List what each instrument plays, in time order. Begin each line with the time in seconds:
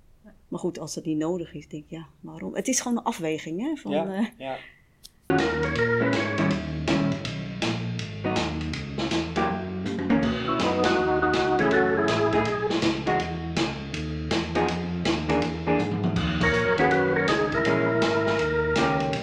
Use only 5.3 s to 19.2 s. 5.38 tonewheel organ D#2 A#4, kick, snare, hi-hat pedal, ride
5.63 tonewheel organ C#5, ride
5.75 tonewheel organ A#2 A#4, kick, ride
6.00 hollow-body jazz guitar G#3 C#4 E4, tonewheel organ B4
6.13 tonewheel organ G#2 C#5, kick, snare, hi-hat pedal, ride
6.38 hollow-body jazz guitar D#3 G3 C#4 E4, ride
6.50 tonewheel organ D#2, kick, ride
6.87 tonewheel organ C#2, hollow-body jazz guitar D#3 G3 C#4 E4, kick, snare, hi-hat pedal, ride
7.00 tonewheel organ A#1
7.12 tonewheel organ G1, ride
7.24 tonewheel organ B1, kick, ride
7.62 tonewheel organ A#1, kick, snare, hi-hat pedal, ride
7.99 tonewheel organ G#1, kick, ride
8.24 hollow-body jazz guitar F#3 B3 D#4
8.36 tonewheel organ D#2, kick, snare, hi-hat pedal, ride
8.61 ride
8.73 tonewheel organ C#2, kick, ride
8.98 snare
9.11 tonewheel organ E2, kick, snare, hi-hat pedal, ride
9.36 hollow-body jazz guitar F#3 A#3 E4 G4, ride
9.48 tonewheel organ F#2, kick
9.84 tonewheel organ G2, hi-hat pedal, high tom
9.98 tonewheel organ F#2, high tom
10.09 tonewheel organ E2, hollow-body jazz guitar D#3 A#3 C#4, high tom
10.22 tonewheel organ B2, kick, crash
10.48 tonewheel organ C#4 E4
10.59 tonewheel organ F#2 B3 D#4, kick, snare, hi-hat pedal, ride
10.84 tonewheel organ D#4 F#4, snare, ride
10.98 tonewheel organ D#2
11.22 tonewheel organ D#4 F#4
11.33 tonewheel organ C#2, kick, snare, hi-hat pedal, ride
11.59 hollow-body jazz guitar E3 A3 C#4, tonewheel organ E4 G#4, ride
11.71 tonewheel organ F#1 F#4 A4, kick, ride
11.97 tonewheel organ E4 G#4
12.08 tonewheel organ A1, kick, snare, hi-hat pedal, ride
12.32 hollow-body jazz guitar A3 D#4 G#4, kick, ride
12.45 tonewheel organ B1, kick, ride
12.70 snare
12.82 tonewheel organ C#2, kick, snare, hi-hat pedal, ride
13.06 hollow-body jazz guitar E3 G#3 D#4 F#4, ride
13.19 tonewheel organ E2, kick, ride
13.56 tonewheel organ C#2, kick, snare, hi-hat pedal, ride
13.93 tonewheel organ D#2, kick, ride
14.31 tonewheel organ E2, kick, snare, hi-hat pedal, ride
14.55 hollow-body jazz guitar F3 B3 D#4 G#4, ride
14.68 tonewheel organ F2, kick, ride
15.05 tonewheel organ D#2, kick, snare, hi-hat pedal, ride
15.28 hollow-body jazz guitar E3 A#3 D4 G#4, ride
15.42 tonewheel organ E2, kick, ride
15.67 hollow-body jazz guitar E3 A#3 D4 G#4
15.78 tonewheel organ G#2, hi-hat pedal, mid tom
15.91 mid tom
16.03 mid tom
16.16 tonewheel organ D#2, kick, crash
16.41 tonewheel organ A#4 C#5, kick, crash
16.52 tonewheel organ A#2, hi-hat pedal
16.65 tonewheel organ F#2
16.77 tonewheel organ D#2 G#4 B4, hollow-body jazz guitar D#3 A#3 C#4 F#4, ride
16.90 tonewheel organ F#2 F#4 B4, kick, ride
17.16 tonewheel organ A#4 C#5
17.27 tonewheel organ C#2 D#4 G#4, kick, snare, hi-hat pedal, ride
17.52 tonewheel organ E4 A#4, kick, ride
17.65 tonewheel organ A#1, hollow-body jazz guitar E3 G#3 C#4, kick, ride
18.02 tonewheel organ G#1, kick, snare, hi-hat pedal, ride
18.27 snare
18.39 tonewheel organ D#2, kick, ride
18.76 tonewheel organ C#2, hollow-body jazz guitar D#3 A#3 C#4 G4, kick, snare, hi-hat pedal, ride
19.00 ride
19.13 tonewheel organ B1, kick, ride